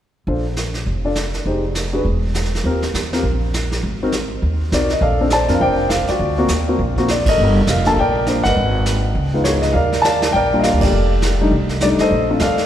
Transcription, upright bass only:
0.27 0.83 A#1 medium
0.86 1.43 F1 medium
1.45 2.02 F1 medium
2.05 2.61 E1 medium
2.64 2.92 D#2 medium
2.94 3.22 E2 medium
3.23 3.80 A#1 medium
3.83 4.39 G#1 medium
4.42 4.70 D#2 medium
4.72 4.99 B1 medium
5.01 5.45 A#1 medium
5.49 5.60 F2 medium
5.61 6.05 F1 medium
6.09 muted upright bass stroke soft
6.19 6.47 D2 medium
6.49 6.77 D#2 medium
6.79 7.23 A#1 medium
7.26 7.37 G#1 medium
7.38 7.66 G1 medium
7.67 7.95 F1 medium
7.97 8.41 A#1 medium
8.45 8.56 G1 medium
8.57 9.13 G#1 medium
9.15 9.71 C#2 medium
9.74 10.31 D#2 medium
10.34 10.70 A#1 medium
10.73 10.82 D2 medium
10.83 10.91 G1 medium
10.92 11.49 F1 medium
11.51 11.96 C2 medium
11.99 muted upright bass stroke soft
12.11 12.38 A#1 medium
12.40 12.65 F2 medium

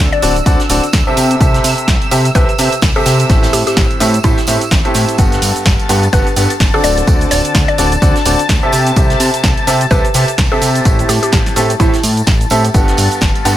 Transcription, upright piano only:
0.00 0.20 D3 medium
0.00 0.20 C4 medium
0.00 0.20 F#4 medium
0.00 0.20 A4 medium
0.00 0.20 D5 medium
0.22 0.35 D3 medium
0.22 0.35 C4 medium
0.22 0.35 F#4 medium
0.22 0.35 A4 medium
0.22 0.35 D5 medium
0.46 0.58 D3 loud
0.46 0.58 C4 medium
0.46 0.58 F#4 medium
0.46 0.58 A4 medium
0.46 0.58 D5 loud
0.70 0.82 D3 medium
0.70 0.82 C4 medium
0.70 0.82 F#4 medium
0.70 0.82 A4 medium
0.70 0.82 D5 medium
1.07 1.38 C3 medium
1.07 1.38 C4 medium
1.07 1.38 G4 medium
1.07 1.38 A4 medium
1.07 1.38 E5 medium
1.41 2.09 C3 medium
1.41 2.09 C4 medium
1.41 2.09 G4 medium
1.41 2.09 A4 medium
1.41 2.09 E5 medium
2.11 2.24 C3 medium
2.11 2.24 C4 medium
2.11 2.24 G4 medium
2.11 2.24 A4 medium
2.11 2.24 E5 medium
2.35 2.47 C3 loud
2.35 2.47 C4 medium
2.35 2.47 G4 medium
2.35 2.47 A4 medium
2.35 2.47 E5 loud
2.59 2.71 C3 medium
2.59 2.71 C4 medium
2.59 2.71 G4 medium
2.59 2.71 A4 medium
2.59 2.71 E5 medium
2.96 3.27 C3 medium
2.96 3.27 C4 medium
2.96 3.27 G4 medium
2.96 3.27 A4 medium
2.96 3.27 E5 medium
3.29 3.98 A2 medium
3.29 3.98 C4 medium
3.29 3.98 G4 medium
3.29 3.98 A4 medium
3.29 3.98 E5 medium
4.00 4.13 A2 medium
4.00 4.12 C4 medium
4.00 4.12 G4 medium
4.00 4.12 A4 medium
4.00 4.13 E5 medium
4.24 4.36 A2 loud
4.24 4.36 C4 medium
4.24 4.36 G4 medium
4.24 4.36 A4 medium
4.24 4.36 E5 loud
4.48 4.60 A2 medium
4.48 4.60 C4 medium
4.48 4.60 G4 medium
4.48 4.60 A4 medium
4.48 4.60 E5 medium
4.85 5.16 A2 medium
4.85 5.16 C4 medium
4.85 5.16 G4 medium
4.85 5.16 A4 medium
4.85 5.16 E5 medium
5.18 5.87 G2 medium
5.18 5.87 B3 medium
5.18 5.87 G4 medium
5.18 5.87 A4 medium
5.18 5.87 F#5 medium
5.89 6.01 G2 medium
5.89 6.01 B3 medium
5.89 6.01 G4 medium
5.89 6.01 A4 medium
5.89 6.01 F#5 medium
6.13 6.25 G2 loud
6.13 6.25 B3 medium
6.13 6.25 G4 medium
6.13 6.25 A4 medium
6.13 6.25 F#5 loud
6.37 6.49 G2 medium
6.37 6.49 B3 medium
6.37 6.49 G4 medium
6.37 6.49 A4 medium
6.37 6.49 F#5 medium
6.74 7.05 D3 medium
6.74 7.05 C4 medium
6.74 7.05 F#4 medium
6.74 7.05 A4 medium
6.74 7.05 D5 medium
7.07 7.76 D3 medium
7.07 7.76 C4 medium
7.07 7.76 F#4 medium
7.07 7.76 A4 medium
7.07 7.76 D5 medium
7.78 7.90 D3 medium
7.78 7.90 C4 medium
7.78 7.90 F#4 medium
7.78 7.90 A4 medium
7.78 7.90 D5 medium
8.02 8.14 D3 loud
8.02 8.14 C4 loud
8.02 8.14 F#4 medium
8.02 8.14 A4 medium
8.02 8.14 D5 loud
8.26 8.38 D3 medium
8.26 8.38 C4 medium
8.26 8.38 F#4 medium
8.26 8.38 A4 medium
8.26 8.38 D5 medium
8.63 8.94 C3 medium
8.63 8.94 C4 medium
8.63 8.94 G4 medium
8.63 8.94 A4 medium
8.63 8.94 E5 medium
8.96 9.65 C3 medium
8.96 9.65 C4 medium
8.96 9.65 G4 medium
8.96 9.65 A4 medium
8.96 9.65 E5 medium
9.67 9.79 C3 medium
9.67 9.79 C4 medium
9.67 9.79 G4 medium
9.67 9.79 A4 medium
9.67 9.79 E5 medium
9.91 10.03 C3 loud
9.91 10.03 C4 medium
9.91 10.03 G4 medium
9.91 10.03 A4 medium
9.91 10.03 E5 loud
10.15 10.27 C3 medium
10.15 10.27 C4 medium
10.15 10.27 G4 medium
10.15 10.27 A4 medium
10.15 10.27 E5 medium
10.52 10.83 C3 medium
10.52 10.83 C4 medium
10.52 10.83 G4 medium
10.52 10.83 A4 medium
10.52 10.83 E5 medium
10.85 11.54 A2 medium
10.85 11.54 C4 medium
10.85 11.54 G4 medium
10.85 11.54 A4 medium
10.85 11.54 E5 medium
11.56 11.68 A2 medium
11.56 11.68 C4 medium
11.56 11.68 G4 medium
11.56 11.68 A4 medium
11.56 11.68 E5 medium
11.80 11.92 A2 loud
11.80 11.92 C4 medium
11.80 11.92 G4 medium
11.80 11.92 A4 medium
11.80 11.92 E5 loud
12.51 12.63 C4 medium
12.51 12.63 G4 medium
12.51 12.63 A4 medium
12.51 12.63 E5 loud
12.74 13.43 G2 medium
12.74 13.43 B3 medium
12.74 13.43 G4 medium
12.74 13.43 A4 medium
12.74 13.43 F#5 medium
13.45 13.57 G2 medium
13.45 13.57 B3 medium
13.45 13.57 G4 medium
13.45 13.57 A4 medium
13.45 13.57 F#5 medium

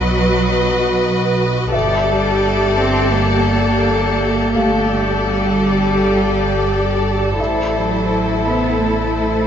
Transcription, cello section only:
0.00 1.38 F#3 medium
2.08 2.75 G3 medium
2.78 3.14 C4 medium
3.14 4.56 A#3 medium
4.56 5.26 A3 medium
5.27 7.03 G3 medium
7.74 8.40 F#3 soft
8.44 8.80 B3 medium
8.80 9.46 A3 soft

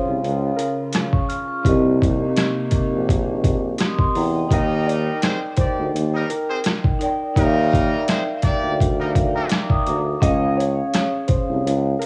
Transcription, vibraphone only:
0.00 0.15 C#4 medium
0.00 0.15 G#4 medium
0.00 0.16 C#5 medium
0.00 0.17 F5 loud
1.13 1.28 C#6 medium
1.29 1.47 C#6 medium
1.29 1.48 F6 medium
1.48 1.82 C#6 medium
1.63 3.00 C4 medium
1.63 3.01 G4 medium
1.63 3.02 A#4 medium
1.68 3.03 D#5 medium
3.79 3.98 C6 medium
3.79 3.98 D#6 medium
3.99 4.14 C6 medium
4.16 4.34 G5 medium
4.16 4.34 A#5 medium
4.35 4.69 D#5 medium
4.35 4.52 G5 medium
4.49 5.86 D#4 medium
4.49 5.87 A#4 medium
4.54 5.88 G5 loud
6.99 7.33 D#4 medium
6.99 7.34 A#4 medium
6.99 7.36 D5 medium
7.04 7.36 G5 medium
7.34 8.71 D#4 medium
7.34 8.72 A#4 medium
7.34 8.73 D5 medium
7.39 7.45 E5 medium
7.45 8.77 F5 loud
9.35 9.50 G5 medium
9.35 9.50 A#5 medium
9.51 9.70 A#5 medium
9.51 9.69 D6 medium
9.71 9.86 D#6 medium
9.87 10.06 A#5 medium
9.87 10.05 D6 medium
10.06 10.40 D#6 medium
10.20 11.58 C#4 medium
10.20 11.58 G#4 medium
10.20 11.59 C#5 medium
10.25 11.60 F5 loud

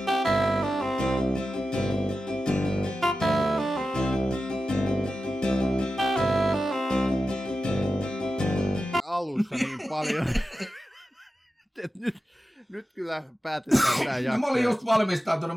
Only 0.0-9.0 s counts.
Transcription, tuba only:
0.26 0.65 G1 medium
0.80 0.88 G1 medium
0.99 1.38 C2 medium
1.54 1.62 C2 medium
1.73 2.12 G1 medium
2.28 2.36 G1 medium
2.47 2.86 G1 medium
3.02 3.10 G1 medium
3.20 3.59 D2 medium
3.76 3.83 D2 medium
3.94 4.33 C2 loud
4.49 4.57 C2 medium
4.68 5.07 G1 medium
5.24 5.31 G1 medium
5.42 5.81 C2 loud
5.97 6.05 C2 medium
6.16 6.55 G1 medium
6.90 7.29 C2 medium
7.45 7.53 C2 medium
7.64 8.02 G1 medium
8.19 8.26 G1 medium
8.38 8.76 G1 medium
8.93 9.00 G1 medium

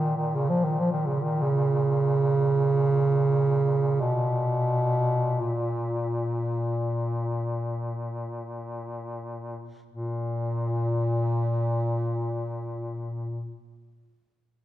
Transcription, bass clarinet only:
0.00 0.15 D#3 medium
0.18 0.37 D#3 medium
0.35 0.51 C#3 medium
0.50 0.66 F3 medium
0.64 0.81 D#3 medium
0.80 0.92 F3 medium
0.92 1.08 D#3 medium
1.06 1.24 C#3 medium
1.22 1.44 D#3 medium
1.42 4.02 C#3 medium
4.01 5.42 B2 medium
5.41 8.46 A#2 medium
9.90 13.59 A#2 medium

